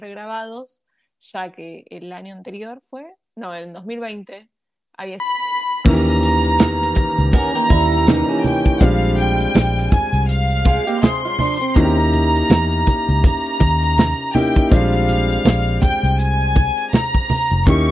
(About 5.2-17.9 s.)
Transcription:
Already playing: violin section B5
5.85 fingered electric bass D#2, grand piano D#3 E3 A#3 C#4 E4, violin section A#5, kick, crash, muted conga
5.93 grand piano G4
6.23 closed hi-hat
6.44 closed hi-hat
6.59 fingered electric bass E2, snare, closed hi-hat, high conga
6.82 snare
6.95 kick, closed hi-hat, muted conga
7.18 fingered electric bass C#2, closed hi-hat
7.33 clean electric guitar C#4 A#4, violin section A#5, kick, closed hi-hat, low conga
7.55 clean electric guitar A#3 G4
7.69 fingered electric bass D#2, clean electric guitar G3 E4, kick, closed hi-hat, muted conga
7.92 closed hi-hat
8.07 grand piano E3 A#3 C#4 D#4 G4, clean electric guitar G3 D#4, snare, closed hi-hat, high conga
8.29 clean electric guitar E3 C#4
8.44 violin section G5, open hi-hat, high conga
8.65 kick, closed hi-hat
8.81 fingered electric bass A#1, grand piano G3 G#3 C4 D4 F4, violin section F5, kick, closed hi-hat, muted conga
9.02 closed hi-hat
9.18 violin section G5, closed hi-hat
9.40 closed hi-hat
9.55 fingered electric bass A#1, snare, closed hi-hat, high conga
9.77 snare
9.91 violin section G#5, kick, closed hi-hat, muted conga, low conga
10.13 fingered electric bass C2, closed hi-hat
10.29 violin section F5, closed hi-hat
10.50 closed hi-hat
10.65 clean electric guitar G#3 F4, kick, closed hi-hat, muted conga
10.87 clean electric guitar A#3 G4, closed hi-hat
11.02 clean electric guitar C4 G#4, violin section C6, snare, closed hi-hat, high conga
11.25 clean electric guitar G#3 F4
11.39 clean electric guitar F3 D4, open hi-hat, high conga
11.61 clean electric guitar C4, closed hi-hat
11.75 fingered electric bass D#2, grand piano A#3 C#4 D#4 E4 F#4, violin section A#5, kick, closed hi-hat, muted conga
11.84 grand piano G4
12.13 closed hi-hat, muted conga
12.35 closed hi-hat
12.50 fingered electric bass E2, snare, closed hi-hat, high conga
12.86 kick, closed hi-hat, muted conga
13.09 fingered electric bass C#2, closed hi-hat
13.24 violin section A#5, kick, closed hi-hat, low conga
13.46 closed hi-hat
13.60 fingered electric bass D#2, kick, closed hi-hat, muted conga
13.83 closed hi-hat
13.98 snare, closed hi-hat, high conga
14.35 grand piano A#3 C#4 D#4 E4 G4, violin section G5, snare, open hi-hat, high conga
14.56 kick, closed hi-hat
14.71 fingered electric bass A#1, grand piano G3 G#3 C4 D4 F4, violin section F5, kick, closed hi-hat, muted conga
14.93 closed hi-hat
15.09 closed hi-hat, muted conga
15.31 closed hi-hat
15.45 fingered electric bass A#1, snare, closed hi-hat, high conga
15.67 closed hi-hat
15.82 violin section G5, kick, closed hi-hat, muted conga, low conga
16.03 fingered electric bass C2, closed hi-hat
16.19 violin section G#5, closed hi-hat
16.41 closed hi-hat
16.56 kick, closed hi-hat, muted conga
16.78 closed hi-hat
16.93 violin section A#5, snare, closed hi-hat, high conga
17.14 kick, closed hi-hat
17.30 muted fingered electric bass stroke, open hi-hat, high conga
17.51 fingered electric bass F1, closed hi-hat
17.66 fingered electric bass D#2, grand piano A#3 C#4 D#4 E4 G4, violin section C#6, kick, closed hi-hat, muted conga
17.87 closed hi-hat

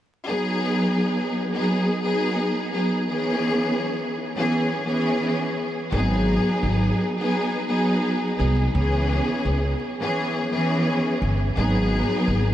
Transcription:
0.27 string section F#3 B3 D#4 G#4
1.54 string section F#3 B3 D#4 G#4
2.03 string section F#3 B3 D#4 G#4
2.73 string section F#3 B3 D#4 G#4
3.08 string section E3 B3 C#4 G#4
4.37 string section E3 B3 C#4 G#4
4.86 string section E3 B3 C#4 G#4
5.92 upright bass G#1, string section F#3 B3 D#4 G#4
6.63 upright bass G#1
7.19 string section F#3 B3 D#4 G#4
7.68 string section F#3 B3 D#4 G#4
8.38 upright bass C2, string section F#3 B3 D#4 G#4
8.73 upright bass C#2, string section E3 B3 C#4 G#4
9.45 upright bass C#2
10.02 string section E3 B3 C#4 G#4
10.51 string section E3 B3 C#4 G#4
11.22 upright bass G1
11.57 upright bass G#1, string section F#3 B3 D#4 G#4
12.28 upright bass G#1

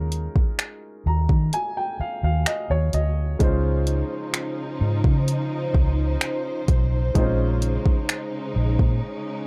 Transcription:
Already playing: fingered electric bass D#2, grand piano G#3 C#4 D#4 F4 A#4
0.12 closed hi-hat
0.36 kick
0.59 finger snap, closed hi-hat
1.06 fingered electric bass D#2, grand piano A#5
1.29 fingered electric bass D#3, kick
1.53 grand piano G#5, closed hi-hat
1.77 grand piano G5
2.00 grand piano F5, muted fingered electric bass stroke
2.23 fingered electric bass D#2, grand piano F5
2.46 grand piano D#5, finger snap, closed hi-hat
2.70 fingered electric bass D#2, grand piano C#5
2.93 fingered electric bass D2, grand piano D#5, closed hi-hat
3.39 fingered electric bass C#2, string section C#3 F3 D#4 C5, grand piano G#3 C#4 D#4 F4 C5, kick, closed hi-hat
3.87 closed hi-hat
4.34 finger snap, closed hi-hat
4.81 fingered electric bass G#2
5.04 fingered electric bass C#3, kick
5.28 closed hi-hat
5.74 fingered electric bass C#2, kick
6.21 finger snap, closed hi-hat
6.68 fingered electric bass B1, kick, closed hi-hat
7.14 fingered electric bass A#1, string section C#3 G#3 D#4, grand piano G#3 C4 D#4 F4 C5, kick, closed hi-hat
7.22 grand piano C#4
7.62 closed hi-hat
7.86 kick
8.09 finger snap, closed hi-hat
8.56 fingered electric bass A#1
8.79 fingered electric bass A#2, kick
9.03 string section C#4

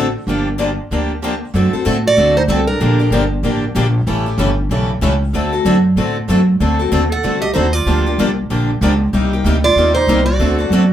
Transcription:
Already playing: upright bass A1
0.27 upright bass G1, steel-string acoustic guitar D3 F3 A#3 D4 G4
0.58 steel-string acoustic guitar D3 F3 A#3 D4 G4
0.91 upright bass D2, steel-string acoustic guitar D3 F3 A#3 D4 G4
1.23 steel-string acoustic guitar D3 F3 A#3 D4 G4
1.54 upright bass F#2, steel-string acoustic guitar D3 A3 C4 F#4 A4
1.73 steel-string acoustic guitar C4 F#4 A4, muted upright bass stroke
1.85 upright bass A2, steel-string acoustic guitar D3 A3 C4 F#4 A4
2.06 clarinet F#4, steel-string acoustic guitar D5
2.17 upright bass D2, steel-string acoustic guitar D3 A3 C4 F#4 A4
2.37 clarinet D#4, steel-string acoustic guitar C5
2.48 upright bass C2, steel-string acoustic guitar D3 A3 C4 F#4 A4, clarinet C4
2.67 clarinet D4, steel-string acoustic guitar A#4
2.80 upright bass A#1, steel-string acoustic guitar D3 F3 A#3 D4 G4
2.99 steel-string acoustic guitar A#3 D4 G4
3.10 upright bass G1, steel-string acoustic guitar D3 F3 A#3 D4 G4
3.43 upright bass A1, steel-string acoustic guitar D3 F3 A#3 D4 G4
3.75 upright bass A#1, steel-string acoustic guitar D3 F3 A#3 D4 G4
4.07 upright bass A1, steel-string acoustic guitar C#3 E3 G3 A3 C#4 E4 G4 A4
4.26 steel-string acoustic guitar A3 C#4 G4
4.38 upright bass G1, steel-string acoustic guitar C#3 E3 G3 A3 C#4 E4 G4 A4
4.69 upright bass B1, steel-string acoustic guitar C#3 E3 G3 A3 C#4 E4 G4 A4
5.01 upright bass C#2, steel-string acoustic guitar C#3 E3 G3 A3 C#4 E4 G4 A4
5.33 upright bass D2, steel-string acoustic guitar D3 A3 C4 F#4 A4
5.53 steel-string acoustic guitar C4 F#4 A4
5.65 upright bass F#2, steel-string acoustic guitar D3 A3 C4 F#4 A4
5.96 upright bass A2, steel-string acoustic guitar D3 A3 C4 F#4 A4
6.28 upright bass F#2, steel-string acoustic guitar D3 A3 C4 F#4 A4
6.60 upright bass D2, steel-string acoustic guitar D3 A3 C4 F#4 A4
6.79 steel-string acoustic guitar C4 F#4 A4
6.92 upright bass D#2, steel-string acoustic guitar D3 A3 C4 F#4 A4
7.09 clarinet A4, steel-string acoustic guitar F#5
7.23 upright bass C2, steel-string acoustic guitar D3 A3 C4 F#4 A4
7.41 clarinet G4, steel-string acoustic guitar D#5
7.53 upright bass D#2, steel-string acoustic guitar D3 A3 C4 F#4 A4 C5, clarinet D#4
7.73 clarinet F4, steel-string acoustic guitar D5
7.86 upright bass D2, steel-string acoustic guitar D3 F3 A#3 D4 G4
8.06 steel-string acoustic guitar A#3 D4 G4
8.18 upright bass C2, steel-string acoustic guitar D3 F3 A#3 D4 G4
8.50 upright bass A#1, steel-string acoustic guitar D3 F3 A#3 D4 G4
8.81 upright bass C#2, steel-string acoustic guitar D3 F3 A#3 D4 G4
9.13 upright bass C2, steel-string acoustic guitar C3 G3 A#3 D#4 G4
9.33 steel-string acoustic guitar A#3 D#4 G4
9.44 upright bass D2, steel-string acoustic guitar C3 G3 A#3 D#4 G4
9.64 clarinet F4, steel-string acoustic guitar D5
9.76 upright bass D#2, steel-string acoustic guitar C3 G3 A#3 D#4 G4
9.95 clarinet D#4, steel-string acoustic guitar C5
10.07 upright bass C2, steel-string acoustic guitar C3 G3 A#3 D#4 G4
10.25 clarinet F#4, steel-string acoustic guitar D5
10.39 upright bass D2, steel-string acoustic guitar D3 A3 C4 F#4 A4
10.58 steel-string acoustic guitar C4 F#4 A4
10.70 upright bass F#2, steel-string acoustic guitar D3 A3 C4 F#4 A4

